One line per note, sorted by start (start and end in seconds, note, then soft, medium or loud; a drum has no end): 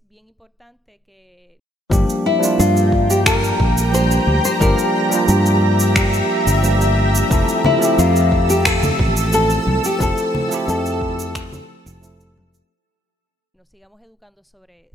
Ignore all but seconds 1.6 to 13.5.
1.90 2.02 G1 medium
1.90 2.37 F3 medium
1.90 2.38 G3 medium
1.90 2.38 A#3 medium
1.90 2.38 D4 medium
1.90 7.27 G4 medium
1.90 2.39 G4 loud
1.90 4.59 G5 medium
1.90 7.27 A#5 medium
1.90 kick loud
1.90 cabasa medium
2.09 cabasa soft
2.26 2.60 E4 medium
2.39 3.88 F3 medium
2.39 3.89 G3 medium
2.39 3.90 A#3 medium
2.43 3.90 D4 medium
2.43 3.91 F4 loud
2.43 cabasa medium
2.59 3.51 G2 medium
2.59 3.12 F4 medium
2.59 cabasa medium
2.77 cabasa soft
2.92 kick medium
3.10 3.26 G4 medium
3.10 cabasa medium
3.26 3.94 A#4 medium
3.26 finger snap medium
3.26 kick loud
3.26 cabasa medium
3.44 cabasa soft
3.60 4.18 A#1 medium
3.60 kick medium
3.78 cabasa medium
3.92 4.56 F3 medium
3.92 4.57 G3 medium
3.92 4.57 A#3 medium
3.92 4.58 D4 medium
3.92 4.58 G4 medium
3.92 4.44 C5 loud
3.92 cabasa medium
4.11 cabasa soft
4.27 4.38 D2 medium
4.45 4.50 C5 medium
4.45 cabasa medium
4.60 4.72 G1 medium
4.60 5.07 F3 medium
4.60 5.08 G3 medium
4.60 5.08 A#3 medium
4.60 5.08 D4 medium
4.60 5.09 G4 loud
4.60 5.29 A#4 medium
4.60 7.28 E5 medium
4.60 kick loud
4.60 cabasa medium
4.79 cabasa soft
5.09 6.58 F3 medium
5.09 6.59 G3 medium
5.09 6.60 A#3 medium
5.09 cabasa medium
5.14 6.60 D4 medium
5.14 6.61 F4 loud
5.28 6.20 G2 medium
5.28 6.26 G4 medium
5.28 cabasa medium
5.46 cabasa soft
5.80 cabasa medium
5.96 finger snap medium
5.96 kick loud
5.96 cabasa medium
6.14 cabasa soft
6.47 7.21 G1 medium
6.47 cabasa medium
6.62 7.26 F3 medium
6.62 7.27 G3 medium
6.62 7.27 A#3 medium
6.62 7.28 D4 medium
6.62 7.28 G4 medium
6.62 cabasa medium
6.81 cabasa soft
7.15 cabasa medium
7.30 7.42 F1 medium
7.30 7.77 F3 loud
7.30 7.77 A3 medium
7.30 7.78 C4 medium
7.30 7.78 E4 medium
7.30 12.67 A4 medium
7.30 7.78 A4 loud
7.30 12.67 E6 medium
7.30 kick loud
7.30 cabasa medium
7.48 cabasa soft
7.64 8.00 E4 medium
7.64 low conga medium
7.79 9.28 F3 medium
7.79 9.29 A3 medium
7.79 9.29 C4 medium
7.79 cabasa medium
7.83 9.31 G4 loud
7.83 9.30 E5 medium
7.98 8.90 F2 medium
7.98 8.51 F4 medium
7.98 cabasa medium
8.16 cabasa soft
8.32 kick medium
8.50 8.67 G4 medium
8.50 cabasa medium
8.65 9.33 A4 loud
8.65 finger snap medium
8.65 kick loud
8.65 cabasa medium
8.83 low conga medium
8.83 cabasa soft
8.99 9.57 A1 loud
8.99 kick loud
9.17 cabasa medium
9.32 9.96 F3 medium
9.32 9.96 A3 medium
9.32 9.97 C4 medium
9.32 9.97 E4 medium
9.32 9.85 A4 loud
9.32 9.97 A4 medium
9.32 cabasa medium
9.50 cabasa soft
9.67 9.78 C2 medium
9.67 high conga medium
9.84 10.02 G4 medium
9.84 cabasa medium
9.99 10.12 F1 medium
9.99 10.46 F3 medium
9.99 10.47 A3 medium
9.99 10.47 C4 medium
9.99 10.47 E4 medium
9.99 10.48 A4 loud
9.99 10.68 A4 loud
9.99 kick loud
9.99 cabasa medium
10.18 cabasa soft
10.35 low conga medium
10.48 11.97 F3 medium
10.48 11.98 A3 medium
10.48 11.99 C4 medium
10.48 cabasa medium
10.53 12.00 E4 medium
10.53 12.00 G4 loud
10.68 11.60 F2 loud
10.68 11.66 A4 medium
10.68 cabasa medium
10.86 cabasa soft
11.01 kick medium
11.19 cabasa medium
11.35 finger snap medium
11.35 kick loud
11.35 cabasa medium
11.52 low conga medium
11.52 cabasa soft
11.86 12.61 F1 medium
11.86 cabasa medium
12.01 12.65 F3 medium
12.01 12.66 A3 medium
12.01 12.66 C4 medium
12.01 12.67 E4 medium
12.01 12.67 A4 medium
12.01 cabasa medium
12.21 cabasa soft
12.38 high conga medium
12.54 cabasa medium